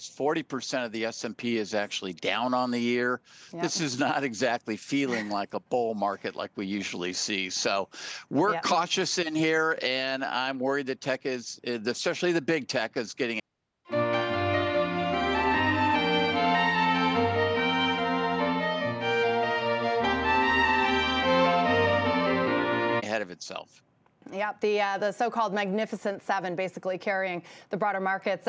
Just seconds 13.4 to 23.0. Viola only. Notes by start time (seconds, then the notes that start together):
13.92 D4
14.33 D4
15.13 C4
15.94 A#3
16.34 C4
16.75 C4
17.15 A#3
17.57 C4
17.98 C4
18.40 C4
19.02 A#3
19.43 A#3
19.83 A#3
20.03 C4
20.24 C4
20.65 C4
21.05 C4
21.24 C4
21.65 A#3
22.06 C4
22.47 D4
22.89 D4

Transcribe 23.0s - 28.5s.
ahead of itself. Yep, the uh, the so-called Magnificent Seven, basically carrying the broader markets.